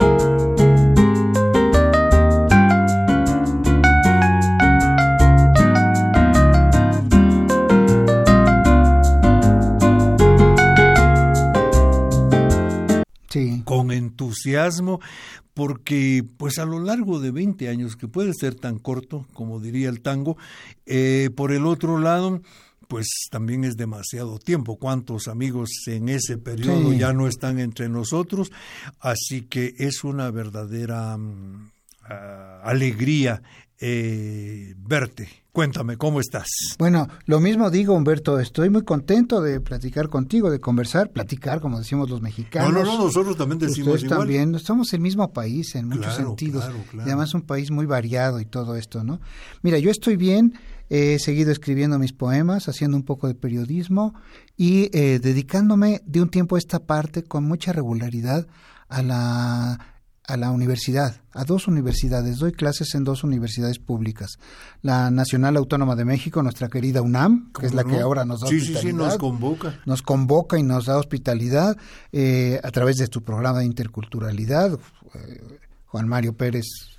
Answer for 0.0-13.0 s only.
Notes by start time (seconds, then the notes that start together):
Already playing: F#3
0.00 C#2 A#3 E4 G#4 A#4, shaker
0.19 C#2 C#3, shaker
0.39 shaker
0.57 C#2 A#3 E4 G#4, shaker
0.77 shaker
0.96 G#2 G#3 C4 G4 A#4, shaker
1.15 shaker
1.34 C5, shaker
1.53 D#2 C4 G4 A#4, shaker
1.72 D#2 D#3 D5, shaker
1.93 D#5, shaker
2.11 D#2 C4 G4 A#4, shaker
2.31 shaker
2.50 G2 G3 C#4 F4 B4 G5, shaker
2.69 F5, shaker
2.88 shaker
3.07 D2 C#4 F4 B4, shaker
3.26 D2 D3, shaker
3.46 shaker
3.64 D2 C#4 F4 B4, shaker
3.84 F#5, shaker
4.03 F#2 F#3 C#4 F4 A#4, shaker
4.22 G#5, shaker
4.42 shaker
4.60 C#2 C#4 A#4 F#5, shaker
4.80 C#2 C#3, shaker
4.98 F5, shaker
5.19 C#2 C#4 F4 A#4, shaker
5.38 shaker
5.56 G#2 F#3 B3 D#5, shaker
5.60 D#4
5.75 F#5, shaker
5.95 shaker
6.14 D#2 F3 B3 D#4 F5, shaker
6.34 C#2 C#3 D#5, shaker
6.53 F5, shaker
6.72 G#1 F3 B3 D#4, shaker
6.92 shaker
7.11 D#2 D#3 G3 C4 F4, shaker
7.30 shaker
7.49 C5, shaker
7.69 A#1 G3 C4 F4 A#4, shaker
7.88 A#1 A#2, shaker
8.07 D5, shaker
8.26 A#1 G3 C4 F4 D#5, shaker
8.45 F5, shaker
8.64 C#2 C#3 B3 D4 F4, shaker
8.84 shaker
9.04 shaker
9.23 G#1 B3 D4 F4, shaker
9.42 G#1 G#2, shaker
9.61 shaker
9.80 G#1 B3 D4 F4, shaker
9.99 shaker
10.19 F#1 F#3 A#3 F4 G#4, shaker
10.38 A#3 F4 G#4, shaker
10.57 F#1 F#5, shaker
10.77 A#3 F4 G#4 F#5, shaker
10.95 C#2 C#3 A#3 F4 G#4 F5, shaker
11.16 shaker
11.35 shaker
11.54 A#1 A#3 D#4 G4 C5, shaker
11.72 C2 C3, shaker
11.92 shaker
12.11 C2, shaker
12.30 A3 D#4 G4, shaker
12.49 F2 F3, shaker
12.69 shaker
12.89 A3 D#4 G4, shaker